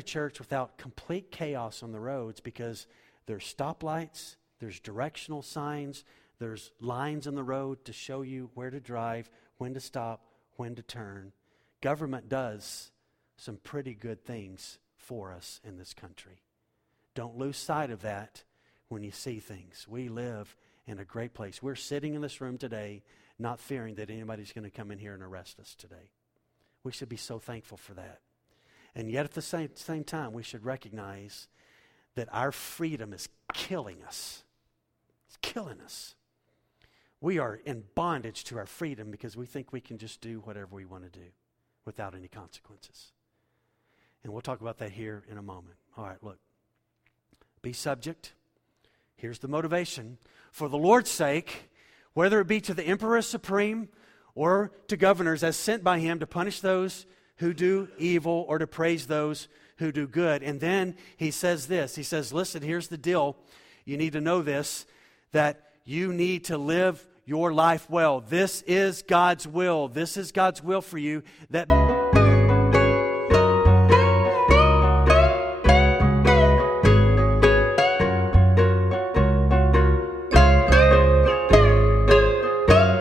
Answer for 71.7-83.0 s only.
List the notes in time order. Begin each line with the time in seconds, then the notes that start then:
Already playing: C#2 C#4 F#4 G#4 B4 D#5
71.88 C#4 F#4 B4
72.13 G#1 C#4 F#4 G#4 B4 C#5
72.48 C#4 F#4 B4
72.73 C#4 F#4 G#4 B4 C#5
73.30 F#2 F4 F#4 A#4 C#5
73.34 D#5
73.65 F#2 F4 F#4 C#5
73.89 F4 F#4 A#4 C#5
74.25 F4 F#4 C#5
74.38 B4
74.48 C#2 F4 F#4 A#4 C#5 D#5
74.82 F4 F#4 C#5
75.06 F4 F#4 A#4 C#5 F5
75.64 C#2 F#4 G#4 B4 C#5
75.69 C#5 F#5
76.00 C#2 F#4 G#4 C#5
76.24 F#4 G#4 B4 C#5 D#5
76.58 F#4 G#4 C#5
76.83 G#1 F#4 G#4 B4 C#5
77.17 F#4 G#4 C#5
77.42 F#4 G#4 B4 C#5
77.78 C#5 F#5
77.99 F#2 F4 F#4 A#4 C#5
78.33 F#2 F4 F#4 C#5
78.57 F4 F#4 A#4 C#5
78.91 F4 F#4 C#5
79.14 C#2 F4 F#4 A#4 C#5
79.51 F4 F#4 C#5
79.73 F4 F#4 A#4 C#5
80.31 C#2 F4 G#4 C5 C#5
80.36 C#5 F5
80.66 C#2 F4 G#4 C5
80.72 C5 D#5
80.91 F4 G#4 C5 C#5
81.26 F4 G#4 C5
81.31 C#5
81.49 G#1 F4 G#4 C#5
81.53 G#4 C#5
82.08 F4 G#4 C5 C#5
82.22 C5
82.42 F4 G#4 C5
82.68 F#2 F4 F#4 A#4 C#5 F5